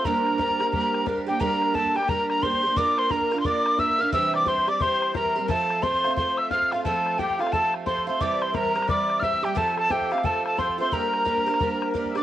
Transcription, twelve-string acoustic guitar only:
X:1
M:4/4
L:1/8
Q:"Swing" 1/4=177
K:Gdor
V:1 name="Twelve-string acoustic guitar"
[G,B,DG]2 [G,B,DG] [B,DG] [G,B,DG]2 [G,B,DG] [B,DG] | [G,B,DG]2 [G,B,DG] [B,DG] [G,B,DG]2 [G,B,DG] [B,DG] | [B,DFB]2 [B,DFB] [DFB] [B,DFB]2 [B,DFB] [DFB] | [C,E,G,CG]2 [E,G,CG] [G,CG] [E,G,CG]2 [E,G,CG] [G,CG] |
[F,A,CF]2 [F,A,CF] [A,CF] [F,A,CF]2 [F,A,CF] [A,CF] | [F,A,CF]2 [F,A,CF] [A,CF] [F,A,CF]2 [F,A,CF] [A,CF] | [C,E,G,CG]2 [E,G,CG] [G,CG] [E,G,CG]2 [E,G,CG] [G,CG] | [F,A,CF]2 [F,A,CF] [A,CF] [F,A,CF]2 [F,A,CF] [A,CF] |
[G,B,DG]2 [G,B,DG] [B,DG] [G,B,DG]2 [G,B,DG] [B,DG] |]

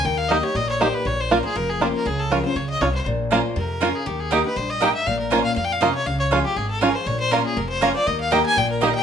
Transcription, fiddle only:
X:1
M:4/4
L:1/8
Q:"Swing" 1/4=240
K:Bbdor
V:1 name="Fiddle"
g f e d e d c _c | d c B A B A G B | A =A B c d e d c | z4 B3 A |
G A B _c =c e g =e | f B d f (3f g f e d | f d z G A =A B c | d c B A B c d =d |
e f g a g B e g |]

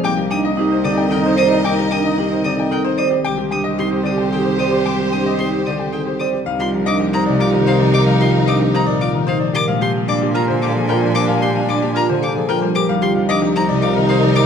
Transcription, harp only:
X:1
M:3/4
L:1/8
Q:1/4=112
K:Ablyd
V:1 name="Harp" clef=bass
[B,C]2 C D, E, G, | B,2 C D, E, G, | A,2 C D, E, G, | A,2 C D, E, G, |
[K:Cm] G, F, B, C, E, F, | G, F, B, B,, E, F, | A, G, B, D, F, G, | A, G, B, D, F, G, |
G, F, B, C, E, F, |]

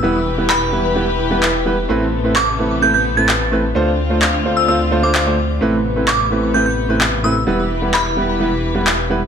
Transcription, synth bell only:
X:1
M:4/4
L:1/16
Q:1/4=129
K:Am
V:1 name="Synth bell"
z4 b3 z8 z | z4 d' z3 g' g' z a' z4 | z6 z e' e' z2 d' d' z3 | z4 d' z3 g' g' z4 e' z |
z4 b3 z8 z |]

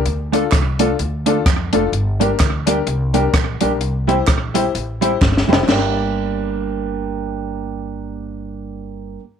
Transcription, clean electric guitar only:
X:1
M:4/4
L:1/16
Q:"Swing" 1/4=128
K:Gdor
V:1 name="Clean electric guitar"
z2 [A,DFA] z3 [A,DFA] z3 [A,DFA] z3 [A,DFA] z | z2 [G,B,DG] z3 [G,B,DG] z3 [G,B,DG] z3 [G,B,DG] z | z2 [G,CEG] z3 [G,CEG] z3 [G,CEG] z3 [G,CEG] z | [G,B,DG]16- |
[G,B,DG]16 |]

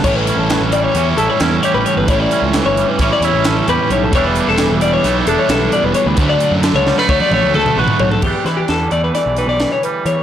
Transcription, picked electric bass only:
X:1
M:9/8
L:1/16
Q:3/8=88
K:Edor
V:1 name="Picked electric bass" clef=bass
A,,,3 A,,,2 A,,,3 E,,2 A,,, z E,,2 z A,,, z G,,, | A,,,2 z C,,2 G,,,2 z A,,, z E,, A,,,3 E,, z B,,,2 | E,,,3 E,,,2 E,,,3 B,,,2 E,,, z B,,,2 z E,,, z D,, | D,,2 z F,,2 C,,2 z D,, z A,,, D,,3 A,,, z B,,,2 |
E,, z E,2 E,,2 E,,2 z B,,,2 B,,,2 z3 E, z |]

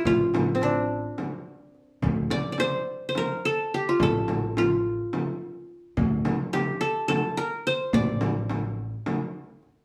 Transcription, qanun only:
X:1
M:7/8
L:1/16
Q:1/4=106
K:none
V:1 name="Qanun"
F3- F/2 C/2 D8 z2 | z2 d3/2 d/2 c3- c/2 c/2 _B2 A2 G F | A4 F8 z2 | z4 G2 A2 A2 _B2 c2 |
d4- d/2 z8 z3/2 |]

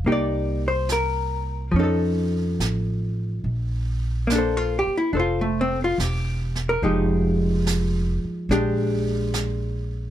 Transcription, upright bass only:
X:1
M:4/4
L:1/8
Q:"Swing" 1/4=71
K:Bb
V:1 name="Upright bass" clef=bass
C,,4 F,,2 A,,,2 | B,,,3 z F,,,2 =E,,,2 | F,,,3 z B,,,4 |]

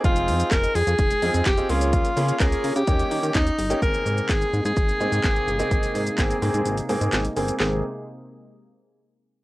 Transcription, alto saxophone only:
X:1
M:4/4
L:1/16
Q:1/4=127
K:Ab
V:1 name="Alto saxophone"
F4 B2 A6 G2 F2- | F4 A3 G4- G E4 | B4 A3 A8- A- | A12 z4 |
A2 z12 z2 |]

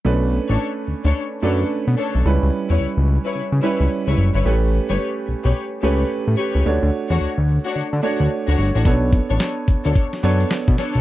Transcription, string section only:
X:1
M:4/4
L:1/16
Q:"Swing 16ths" 1/4=109
K:Bm
V:1 name="String section"
z3 [DAc] z3 [DAc] z2 [DAc] z3 [DAc] z | z3 [EBc] z3 [EBc] z2 [EBc] z2 [EBc] z [EBc] | z3 [GBc] z3 [GBc] z2 [GBc] z3 [GBc] z | z3 [DFc] z3 [DFc] z2 [DFc] z2 [DFc] z [DFc] |
z3 [DAc] z3 [DAc] z2 [DAc] z3 [DAc] z |]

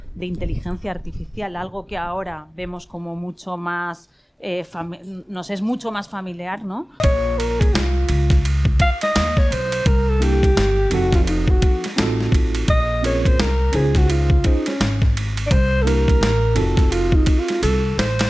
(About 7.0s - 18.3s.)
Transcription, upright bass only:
X:1
M:4/4
L:1/8
Q:"Swing 16ths" 1/4=85
K:Bbm
V:1 name="Upright bass" clef=bass
B,,,2 C,, D,,2 z E,, _C,, | C,,2 =G,,, F,,,2 z =A,,, A,,, | B,,,2 C,, D,,2 z A,,,2 | C,,2 =A,,, F,,,2 z C,, A,,, |]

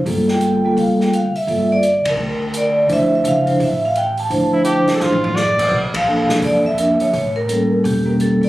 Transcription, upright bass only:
X:1
M:4/4
L:1/8
Q:"Swing" 1/4=170
K:Dm
V:1 name="Upright bass" clef=bass
G,,,4 D,,3 z | G,,,3 ^F,,, D,,4 | D,,2 ^C,,2 A,,,4 | D,,3 z A,,,4 |
B,,,3 z F,,3 z | A,,,4 E,,,3 _E,, |]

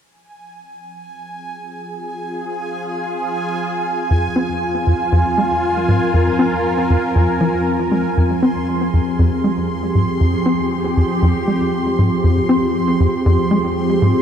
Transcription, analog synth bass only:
X:1
M:4/4
L:1/16
Q:1/4=118
K:Fm
V:1 name="Analog synth bass" clef=bass
z16 | z16 | F,,2 C2 z2 F,,2 F,, z A,2 z2 A,, z | F,,2 C2 z2 F,,2 F,, z F,2 z2 A, z |
F,,2 C2 z2 F,,2 F,, z A,2 z2 A,, z | F,,2 C2 z2 F,,2 F,, z A,2 z2 A,, z | F,,2 C2 z2 F,,2 F,, z A,2 z2 A,, z |]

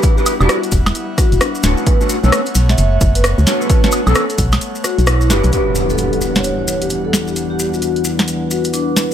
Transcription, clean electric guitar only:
X:1
M:4/4
L:1/16
Q:"Swing 16ths" 1/4=131
K:Edor
V:1 name="Clean electric guitar"
[DEFGB] [DEFGB] z [DEFGd] z8 z2 [A,B,CDF]2- | [A,B,CDF] [A,B,CDF] z [A,B,CDA] z8 z2 [A,B,CDF]2- | [A,B,CDF] [A,B,CDF] z [A,B,CDA] z8 z2 [DEFGB]2 | [DEFGB]16- |
[DEFGB]16 |]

